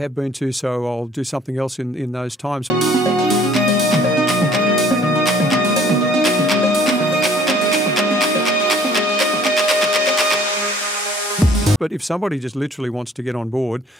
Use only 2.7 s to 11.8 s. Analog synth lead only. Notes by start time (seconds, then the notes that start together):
Already playing: F#4
3.55 D#5
4.04 D#5
4.53 D#5
5.02 D#5
5.52 D#5
6.01 D#5
6.50 D#5
6.99 D#5
7.48 D#5
7.98 D#5
8.47 D#5
8.96 D#5
9.45 D#5
9.70 D#5
9.94 D#5
10.19 D#5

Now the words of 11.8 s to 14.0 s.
But if somebody just literally wants to get on board